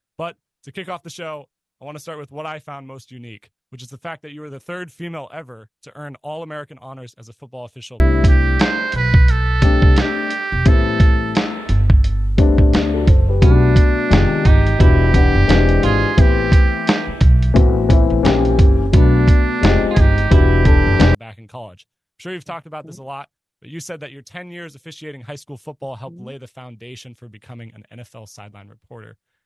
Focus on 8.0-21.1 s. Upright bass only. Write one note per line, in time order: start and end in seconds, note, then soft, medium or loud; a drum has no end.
8.00 8.55 C2 medium
8.93 9.79 B1 medium
9.82 9.95 C2 medium
10.52 10.66 E1 medium
10.66 11.31 A1 loud
11.69 12.55 G1 medium
12.59 12.71 A1 medium
12.73 13.05 D2 loud
13.07 13.39 F#1 medium
13.42 13.73 B1 loud
14.11 14.29 F1 loud
14.32 muted upright bass stroke soft
14.45 14.77 G1 medium
14.80 15.31 E1 loud
15.35 15.48 F#1 medium
15.49 15.80 E1 loud
15.84 16.02 G#1 medium
16.18 16.49 A1 loud
17.07 muted upright bass stroke soft
17.21 17.53 B1 medium
17.56 18.07 A1 loud
18.10 18.23 A1 medium
18.24 18.56 A#1 loud
18.59 18.91 F#1 medium
18.94 19.25 B1 loud
19.63 19.81 F1 medium
19.83 muted upright bass stroke medium
19.97 20.28 G1 medium
20.31 20.82 E1 loud
20.87 20.99 F#1 medium
21.00 21.15 E1 loud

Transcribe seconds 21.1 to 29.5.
back in college. I'm sure you've talked about this mm-hmm. a lot, but you said that your 10 years officiating high school football helped lay the foundation for becoming an NFL sideline reporter.